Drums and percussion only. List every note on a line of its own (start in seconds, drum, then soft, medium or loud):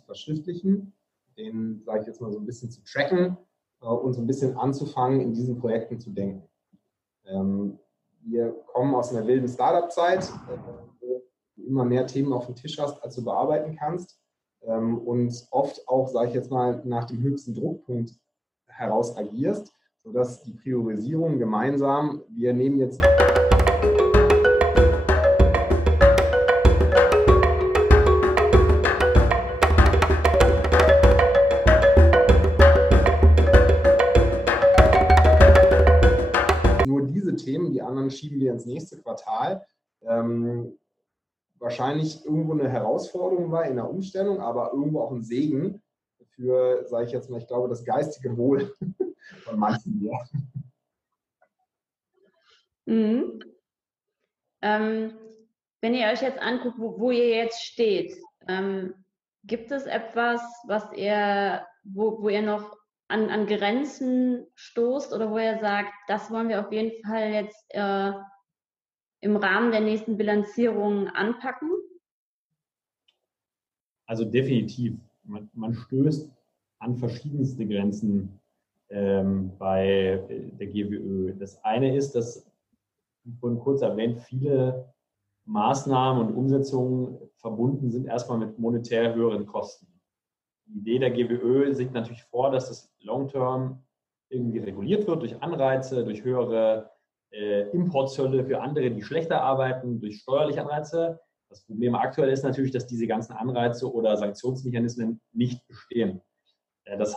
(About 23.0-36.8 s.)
23.04 djembe slap medium
23.04 djembe tone medium
23.20 djembe slap medium
23.28 djembe slap medium
23.36 djembe slap medium
23.51 bombo low loud
23.51 cowbell medium
23.51 djembe slap loud
23.59 djembe slap medium
23.67 bombo rim medium
23.67 cowbell soft
23.67 djembe slap medium
23.67 djembe tone medium
23.83 djembe slap soft
23.83 djembe bass medium
23.99 cowbell medium
23.99 djembe slap soft
24.14 bombo low loud
24.14 djembe slap medium
24.30 cowbell soft
24.30 djembe slap medium
24.30 djembe tone medium
24.61 bombo rim medium
24.61 cowbell medium
24.61 djembe tone medium
24.77 bombo rim soft
24.77 bombo low loud
24.77 cowbell medium
24.77 djembe tone medium
24.77 djembe bass medium
24.93 djembe slap soft
24.93 djembe tone medium
25.09 djembe slap medium
25.09 djembe tone loud
25.24 djembe slap soft
25.39 bombo rim soft
25.39 bombo low loud
25.39 cowbell medium
25.39 djembe slap soft
25.39 djembe tone medium
25.54 bombo rim medium
25.54 cowbell soft
25.54 djembe tone medium
25.70 djembe tone medium
25.70 djembe bass medium
25.86 cowbell medium
25.86 djembe slap soft
25.86 djembe tone medium
26.02 bombo rim soft
26.02 bombo low loud
26.02 djembe slap medium
26.18 bombo rim soft
26.18 cowbell soft
26.18 djembe slap medium
26.18 djembe tone medium
26.34 bombo rim soft
26.34 djembe slap soft
26.49 bombo rim medium
26.49 cowbell soft
26.65 bombo low loud
26.65 cowbell medium
26.65 djembe tone loud
26.65 djembe bass medium
26.81 djembe slap soft
26.81 djembe tone medium
26.97 cowbell medium
26.97 djembe slap medium
27.12 djembe slap medium
27.27 bombo low loud
27.27 cowbell medium
27.27 djembe tone medium
27.27 djembe tone loud
27.43 bombo rim medium
27.43 cowbell medium
27.43 djembe tone medium
27.75 bombo rim soft
27.75 cowbell medium
27.75 djembe slap medium
27.75 djembe tone medium
27.90 bombo low loud
27.90 djembe slap medium
27.90 djembe tone loud
27.90 djembe bass medium
28.06 cowbell medium
28.06 djembe slap soft
28.06 djembe tone medium
28.23 djembe tone medium
28.37 bombo rim medium
28.37 cowbell medium
28.37 djembe slap medium
28.53 bombo low loud
28.53 cowbell medium
28.53 djembe tone loud
28.53 djembe bass medium
28.69 djembe slap soft
28.69 djembe tone medium
28.84 cowbell medium
28.84 djembe slap medium
29.00 djembe slap medium
29.15 bombo low loud
29.15 cowbell medium
29.15 djembe tone medium
29.15 djembe bass medium
29.31 bombo rim medium
29.31 cowbell medium
29.62 bombo rim soft
29.62 cowbell medium
29.62 djembe slap loud
29.62 djembe tone medium
29.70 djembe tone medium
29.78 bombo low loud
29.78 djembe slap medium
29.78 djembe bass medium
29.86 djembe slap medium
29.93 cowbell medium
29.93 djembe slap soft
29.93 djembe tone medium
30.02 djembe slap loud
30.10 djembe tone medium
30.25 bombo rim medium
30.25 cowbell medium
30.25 djembe slap medium
30.34 djembe tone medium
30.40 bombo low loud
30.40 cowbell medium
30.40 djembe slap loud
30.40 djembe bass medium
30.49 djembe tone medium
30.58 djembe slap soft
30.58 djembe tone medium
30.64 djembe slap medium
30.72 cowbell medium
30.72 djembe slap medium
30.72 djembe tone medium
30.80 djembe slap loud
30.88 djembe tone medium
31.03 bombo low loud
31.03 cowbell medium
31.03 djembe slap medium
31.03 djembe tone medium
31.03 djembe bass medium
31.11 djembe tone medium
31.19 bombo rim medium
31.19 cowbell medium
31.51 bombo rim soft
31.51 cowbell medium
31.51 djembe tone medium
31.66 bombo low loud
31.66 djembe slap medium
31.66 djembe bass medium
31.82 cowbell medium
31.82 djembe slap soft
31.97 djembe tone medium
31.97 djembe bass loud
32.13 bombo rim medium
32.13 djembe tone medium
32.28 bombo low loud
32.28 cowbell medium
32.28 djembe slap soft
32.28 djembe tone medium
32.28 djembe bass medium
32.44 djembe slap soft
32.44 djembe tone medium
32.59 djembe slap medium
32.59 djembe bass loud
32.75 djembe tone medium
32.91 bombo low loud
32.91 cowbell medium
32.91 djembe tone medium
32.91 djembe bass medium
33.06 bombo rim medium
33.06 cowbell medium
33.06 djembe tone medium
33.22 bombo rim soft
33.22 djembe bass loud
33.38 cowbell medium
33.38 djembe slap soft
33.38 djembe tone medium
33.53 bombo rim soft
33.53 bombo low loud
33.53 djembe slap medium
33.53 djembe tone medium
33.53 djembe bass medium
33.69 cowbell medium
33.69 djembe tone medium
33.85 djembe tone medium
33.99 bombo rim medium
33.99 cowbell medium
34.15 bombo low loud
34.15 cowbell medium
34.15 djembe bass medium
34.32 djembe slap soft
34.32 djembe tone medium
34.47 cowbell medium
34.47 djembe slap medium
34.78 bombo low loud
34.78 cowbell medium
34.78 djembe slap loud
34.78 djembe tone medium
34.78 djembe bass medium
34.86 djembe tone medium
34.93 bombo rim medium
34.93 cowbell medium
34.93 djembe tone medium
35.01 djembe tone medium
35.10 djembe bass medium
35.17 djembe slap loud
35.24 bombo rim soft
35.24 cowbell medium
35.24 djembe tone medium
35.33 djembe tone medium
35.40 bombo low loud
35.40 djembe slap medium
35.40 djembe tone medium
35.40 djembe bass medium
35.48 djembe bass medium
35.55 cowbell soft
35.55 djembe slap loud
35.57 djembe slap soft
35.63 djembe tone medium
35.71 djembe tone medium
35.79 djembe tone medium
35.87 bombo rim medium
35.87 djembe bass medium
36.02 bombo low loud
36.02 cowbell medium
36.02 djembe bass medium
36.19 djembe slap soft
36.19 djembe tone medium
36.34 cowbell soft
36.34 djembe slap medium
36.49 djembe slap loud
36.64 bombo low loud
36.64 cowbell medium
36.64 djembe tone medium
36.64 djembe bass medium
36.79 bombo rim medium
36.79 cowbell soft
36.79 djembe tone medium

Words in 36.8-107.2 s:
nur diese Themen, die anderen schieben wir ins nächste Quartal, ähm, wahrscheinlich irgendwo eine Herausforderung war in der Umstellung, aber irgendwo auch ein Segen für, sage ich jetzt mal, ich glaube, das geistige Wohl von manchen hier. Mhm. Ähm, wenn ihr euch jetzt anguckt, wo, wo ihr jetzt steht, ähm, gibt es etwas, was ihr, wo, wo ihr noch an, an Grenzen stoßt oder wo ihr sagt, das wollen wir auf jeden Fall jetzt äh, im Rahmen der nächsten Bilanzierung anpacken? Also definitiv. Man, man stößt an verschiedenste Grenzen ähm, bei der GWÖ. Das eine ist, dass, wie vorhin kurz erwähnt, viele Maßnahmen und Umsetzungen verbunden sind erstmal mit monetär höheren Kosten. Die Idee der GWÖ sieht natürlich vor, dass das Long-Term irgendwie reguliert wird durch Anreize, durch höhere äh, Importzölle für andere, die schlechter arbeiten, durch steuerliche Anreize. Das Problem aktuell ist natürlich, dass diese ganzen Anreize oder Sanktionsmechanismen nicht bestehen. Äh, das